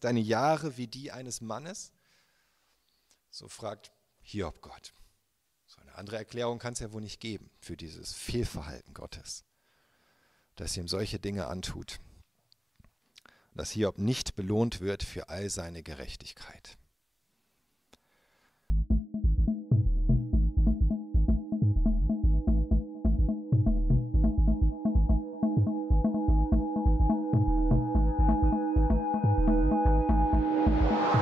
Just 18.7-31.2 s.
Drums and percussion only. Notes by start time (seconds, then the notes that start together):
18.90 high conga
19.14 high conga
19.48 high conga
19.71 mid tom, high conga
20.09 mid tom, high conga
20.33 high conga
20.67 high conga
20.90 high conga
21.28 high conga
21.52 high conga
21.86 high conga
22.09 high conga
22.47 high conga
22.71 high conga
23.05 high conga
23.29 high conga
23.52 mid tom
23.66 high conga
23.90 mid tom, high conga
24.24 high conga
24.48 high conga
24.85 high conga
25.09 high conga
25.43 high conga
25.67 high conga
26.04 high conga
26.14 high conga
26.52 high conga
26.76 high conga
27.10 high conga
27.33 mid tom, high conga
27.71 mid tom, high conga
27.95 high conga
28.29 high conga
28.52 high conga
28.90 high conga
29.14 high conga
29.48 high conga
29.71 high conga
30.09 high conga
30.33 high conga
30.67 high conga
30.91 high conga
31.14 mid tom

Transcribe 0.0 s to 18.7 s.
Deine Jahre wie die eines Mannes? So fragt Hiob Gott. So eine andere Erklärung kann es ja wohl nicht geben für dieses Fehlverhalten Gottes, dass ihm solche Dinge antut. Dass Hiob nicht belohnt wird für all seine Gerechtigkeit.